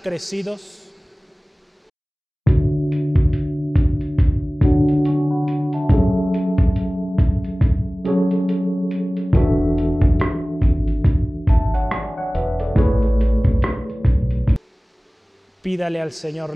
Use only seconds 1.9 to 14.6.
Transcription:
2.46 3.58 D3 medium
2.46 3.58 D4 medium
2.46 3.59 F#4 medium
2.46 3.59 C#5 medium
2.46 3.59 E5 medium
2.46 kick loud
2.46 closed hi-hat medium
2.92 closed hi-hat medium
3.16 kick medium
3.16 closed hi-hat soft
3.33 closed hi-hat medium
3.76 kick medium
3.76 closed hi-hat medium
4.01 closed hi-hat soft
4.18 kick medium
4.18 closed hi-hat medium
4.61 5.43 D3 medium
4.61 5.43 D4 medium
4.61 5.43 F#4 medium
4.61 5.44 C#5 medium
4.61 5.06 F#5 medium
4.61 kick medium
4.61 closed hi-hat medium
4.88 closed hi-hat soft
5.05 5.29 G#5 medium
5.05 5.29 C#6 medium
5.05 closed hi-hat medium
5.31 5.71 F#5 soft
5.31 5.71 B5 medium
5.48 closed hi-hat medium
5.73 5.92 E5 soft
5.73 6.14 A5 medium
5.73 closed hi-hat soft
5.89 7.01 F#3 medium
5.89 7.01 C#4 medium
5.89 7.02 G#4 medium
5.89 7.02 A4 medium
5.89 kick loud
5.89 closed hi-hat medium
5.94 7.03 E5 medium
6.34 closed hi-hat medium
6.58 kick medium
6.58 closed hi-hat soft
6.76 closed hi-hat medium
7.18 kick medium
7.18 closed hi-hat medium
7.44 closed hi-hat soft
7.61 kick medium
7.61 closed hi-hat medium
8.04 8.86 F#3 medium
8.04 8.86 C#4 medium
8.04 8.86 G#4 medium
8.04 8.87 A4 medium
8.04 8.87 C#5 medium
8.04 closed hi-hat medium
8.31 closed hi-hat soft
8.49 closed hi-hat medium
8.91 closed hi-hat medium
9.17 closed hi-hat soft
9.33 9.91 E1 medium
9.33 10.44 E3 medium
9.33 10.44 D4 medium
9.33 10.45 F#4 medium
9.33 10.45 A4 medium
9.33 10.46 E5 medium
9.33 kick loud
9.33 closed hi-hat medium
9.78 closed hi-hat medium
10.02 10.17 F#1 medium
10.02 kick medium
10.02 closed hi-hat soft
10.20 cross-stick medium
10.20 closed hi-hat medium
10.62 10.99 G#1 loud
10.62 kick medium
10.62 closed hi-hat medium
10.88 closed hi-hat soft
11.04 kick medium
11.04 closed hi-hat medium
11.47 11.84 G#1 medium
11.47 11.73 E5 medium
11.47 11.72 A5 medium
11.47 kick medium
11.47 closed hi-hat medium
11.74 11.90 C#5 medium
11.74 11.90 F#5 medium
11.74 closed hi-hat soft
11.91 12.16 D5 medium
11.91 12.15 G#5 medium
11.91 cross-stick loud
11.91 closed hi-hat medium
12.18 12.33 C#5 medium
12.18 12.33 F#5 medium
12.35 12.70 E1 medium
12.35 12.58 B4 soft
12.35 12.58 E5 medium
12.35 closed hi-hat medium
12.60 13.00 A4 soft
12.60 13.00 D5 medium
12.60 closed hi-hat soft
12.75 13.34 A1 medium
12.75 13.86 A3 medium
12.75 13.87 E4 medium
12.75 13.87 G#4 medium
12.75 13.88 B4 medium
12.75 13.88 C#5 medium
12.75 kick loud
12.75 closed hi-hat medium
13.02 closed hi-hat soft
13.21 closed hi-hat medium
13.44 13.59 B1 medium
13.44 kick medium
13.44 closed hi-hat soft
13.62 cross-stick loud
13.62 closed hi-hat medium
13.90 closed hi-hat soft
14.05 14.41 B1 medium
14.05 kick medium
14.05 closed hi-hat medium
14.31 closed hi-hat soft
14.48 14.56 A1 medium
14.48 kick medium
14.48 closed hi-hat medium

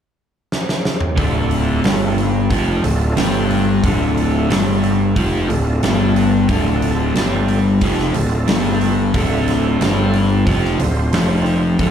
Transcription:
0.52 snare medium
0.69 snare medium
0.85 snare medium
1.00 mid tom medium
1.17 1.80 D1 medium
1.17 1.83 D2 loud
1.17 1.83 D3 loud
1.17 2.28 A3 medium
1.17 2.28 D4 medium
1.17 2.29 F4 medium
1.17 2.29 A4 medium
1.17 kick loud
1.17 open hi-hat medium
1.51 open hi-hat medium
1.84 2.47 G1 medium
1.84 2.50 G2 medium
1.84 2.50 G3 medium
1.84 snare loud
1.84 open hi-hat medium
2.18 open hi-hat soft
2.50 2.82 F1 medium
2.50 2.83 F2 medium
2.50 2.83 F3 loud
2.50 kick medium
2.50 open hi-hat medium
2.83 3.15 D1 medium
2.83 3.10 D2 medium
2.83 3.67 A3 medium
2.83 3.66 D4 medium
2.83 3.67 F4 medium
2.83 3.67 A4 medium
2.83 open hi-hat medium
3.17 3.80 G1 loud
3.17 3.83 G2 medium
3.17 3.83 G3 loud
3.17 snare loud
3.17 open hi-hat medium
3.50 open hi-hat medium
3.83 4.46 D1 medium
3.83 4.49 D2 loud
3.83 4.49 D3 loud
3.83 4.94 A3 medium
3.83 4.94 D4 medium
3.83 4.94 F4 medium
3.83 4.94 A4 medium
3.83 kick loud
3.83 open hi-hat medium
4.17 open hi-hat medium
4.50 5.13 G1 medium
4.50 5.15 G2 medium
4.50 5.16 G3 medium
4.50 snare loud
4.50 open hi-hat medium
4.83 open hi-hat soft
5.16 5.47 F1 medium
5.16 5.48 F2 medium
5.16 5.49 F3 loud
5.16 kick loud
5.16 open hi-hat medium
5.48 5.81 D1 medium
5.48 5.76 D2 medium
5.48 6.32 A3 medium
5.48 6.32 D4 medium
5.48 6.31 F4 medium
5.48 6.32 A4 medium
5.48 open hi-hat medium
5.83 6.45 G1 loud
5.83 6.48 G2 medium
5.83 6.49 G3 loud
5.83 snare loud
5.83 open hi-hat medium
6.16 open hi-hat medium
6.47 7.11 D1 medium
6.47 7.15 D2 loud
6.47 7.15 D3 loud
6.47 7.59 A3 medium
6.47 7.59 D4 medium
6.47 7.59 F4 medium
6.47 7.59 A4 medium
6.47 kick loud
6.47 open hi-hat medium
6.82 open hi-hat medium
7.15 7.77 G1 loud
7.15 7.81 G2 medium
7.15 7.81 G3 medium
7.15 snare loud
7.15 open hi-hat medium
7.48 open hi-hat soft
7.81 8.13 F1 medium
7.81 8.14 F2 medium
7.81 8.14 F3 loud
7.81 kick medium
7.81 open hi-hat medium
7.99 snare soft
8.14 8.46 D1 medium
8.14 8.42 D2 medium
8.14 8.97 A3 medium
8.14 8.98 D4 medium
8.14 8.98 F4 medium
8.14 8.98 A4 medium
8.14 open hi-hat medium
8.48 9.11 G1 medium
8.48 9.13 G2 medium
8.48 9.14 G3 loud
8.48 snare loud
8.48 open hi-hat medium
8.81 open hi-hat medium
9.14 9.77 D1 medium
9.14 9.80 D2 medium
9.14 9.80 D3 loud
9.14 10.24 A3 medium
9.14 10.25 D4 medium
9.14 10.24 F4 medium
9.14 10.25 A4 medium
9.14 kick loud
9.14 open hi-hat medium
9.48 snare soft
9.48 open hi-hat medium
9.80 10.43 G1 medium
9.80 10.46 G2 medium
9.80 10.46 G3 loud
9.80 snare loud
9.80 open hi-hat medium
10.13 open hi-hat medium
10.46 10.78 F1 medium
10.46 10.79 F2 medium
10.46 10.79 F3 loud
10.46 kick loud
10.46 open hi-hat medium
10.65 snare soft
10.79 11.11 D1 medium
10.79 11.07 D2 medium
10.79 11.62 A3 medium
10.79 11.63 D4 medium
10.79 11.63 F4 medium
10.79 11.63 C5 medium
10.79 open hi-hat medium
11.13 11.76 F1 medium
11.13 11.79 F2 medium
11.13 11.79 F3 loud
11.13 snare loud
11.13 open hi-hat medium
11.46 open hi-hat medium
11.79 11.91 D1 medium
11.79 11.91 D2 medium
11.79 11.91 D3 medium
11.79 11.91 A3 medium
11.79 11.91 D4 medium
11.79 11.91 F4 medium
11.79 11.91 A4 medium
11.79 kick loud
11.79 open hi-hat medium

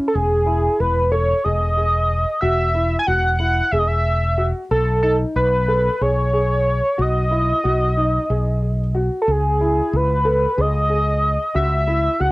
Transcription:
0.08 0.16 A4 medium
0.15 0.68 E1 medium
0.15 0.81 G#4 medium
0.46 0.94 E4 medium
0.80 1.33 E1 medium
0.80 1.11 B4 medium
1.12 1.36 A4 medium
1.12 1.45 C#5 medium
1.44 2.24 E1 medium
1.44 1.69 G#4 medium
1.44 2.40 D#5 medium
1.77 2.25 G#4 medium
2.41 2.95 E1 medium
2.41 2.66 F#4 medium
2.41 2.96 E5 medium
2.74 2.99 E4 medium
2.99 3.08 G#5 medium
3.07 3.61 E1 medium
3.07 3.31 F#4 medium
3.07 3.38 F#5 loud
3.39 3.64 E4 medium
3.39 3.73 F#5 medium
3.71 4.52 E1 medium
3.71 4.21 G#4 medium
3.71 3.80 E5 medium
3.79 3.89 D#5 medium
3.87 4.47 E5 loud
4.38 4.62 F#4 medium
4.71 5.24 B1 medium
4.71 5.01 A4 medium
5.03 5.51 D#4 medium
5.03 5.17 A4 medium
5.36 5.89 B1 medium
5.36 6.03 B4 medium
5.68 5.92 A4 medium
6.01 6.80 B1 medium
6.01 6.25 G#4 medium
6.01 7.03 C#5 medium
6.33 6.81 G#4 medium
6.98 7.52 B1 medium
6.98 7.22 F#4 medium
6.98 8.96 D#5 medium
7.31 7.55 E4 medium
7.64 8.17 B1 medium
7.64 7.88 F#4 medium
7.97 8.21 D#4 medium
8.30 9.09 B1 medium
8.30 8.78 G#4 medium
8.95 9.19 F#4 medium
9.22 9.33 A4 medium
9.28 9.80 C#2 medium
9.28 9.98 G#4 medium
9.61 10.08 E4 medium
9.93 10.46 C#2 medium
9.93 10.62 B4 medium
10.25 10.49 A4 medium
10.58 11.37 C#2 medium
10.58 10.81 G#4 medium
10.58 11.55 D#5 loud
10.90 11.37 G#4 medium
11.55 12.08 C#2 medium
11.55 11.79 F#4 medium
11.55 12.22 E5 loud
11.87 12.11 E4 medium
12.20 12.31 C#2 medium
12.20 12.31 F#4 medium
12.20 12.31 F#5 loud

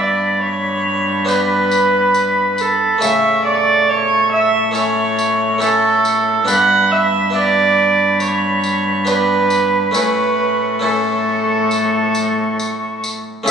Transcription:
0.00 2.98 G2 medium
0.00 2.99 G2 soft
0.00 1.23 B3 soft
0.00 1.24 D4 soft
0.00 1.25 G4 soft
0.00 0.41 D5 medium
0.00 1.26 B5 medium
0.42 1.30 C#5 medium
1.25 2.96 B3 soft
1.25 2.97 D4 soft
1.25 2.98 G4 soft
1.25 2.62 B4 medium
1.25 tambourine soft
1.30 3.00 B5 medium
1.71 tambourine soft
2.14 tambourine soft
2.58 3.02 A4 medium
2.58 tambourine soft
2.98 6.44 A2 soft
2.98 4.70 C#3 soft
2.98 4.69 A3 soft
2.98 4.70 E4 soft
2.98 3.87 C#6 medium
2.98 tambourine medium
3.02 6.44 A2 medium
3.02 3.45 E5 medium
3.45 3.91 D5 medium
3.89 4.31 C#5 medium
3.89 4.74 C#6 medium
4.32 4.74 E5 medium
4.71 5.57 A3 soft
4.71 5.58 C#4 soft
4.71 5.58 E4 medium
4.71 5.60 C#5 medium
4.71 5.60 C#6 medium
4.71 tambourine soft
5.19 tambourine medium
5.58 6.44 A3 soft
5.58 6.44 C#4 soft
5.58 6.45 E4 soft
5.58 6.19 C#6 medium
5.58 tambourine soft
5.63 6.47 A4 medium
6.05 tambourine soft
6.45 9.97 G2 medium
6.45 9.91 G2 medium
6.45 7.29 B3 soft
6.45 7.30 D4 soft
6.45 7.31 G4 soft
6.45 6.93 F#5 loud
6.45 7.30 B5 medium
6.45 tambourine medium
6.92 7.34 E5 medium
7.30 9.01 B3 soft
7.30 9.02 D4 soft
7.30 9.03 G4 soft
7.35 8.19 D5 medium
7.35 9.04 B5 medium
8.20 9.09 C#5 medium
8.20 tambourine soft
8.64 tambourine soft
9.05 9.91 B3 soft
9.05 9.92 D4 soft
9.05 9.92 G4 soft
9.05 9.94 B4 medium
9.05 9.93 B5 medium
9.05 tambourine soft
9.50 tambourine soft
9.91 13.23 A2 soft
9.91 13.27 A2 medium
9.91 10.78 A3 soft
9.91 10.79 C#4 soft
9.91 10.80 E4 soft
9.91 10.86 B4 medium
9.91 tambourine medium
9.95 10.82 C#6 medium
10.79 13.41 A3 soft
10.79 13.42 C#4 soft
10.79 13.43 E4 soft
10.83 13.04 A4 medium
10.83 13.11 C#6 medium
11.71 tambourine soft
12.15 tambourine soft
12.60 tambourine soft
13.04 tambourine soft
13.43 13.51 A2 medium
13.43 13.51 C#3 soft
13.43 13.51 A3 medium
13.43 13.51 C#4 medium
13.43 13.51 E4 soft
13.47 tambourine medium

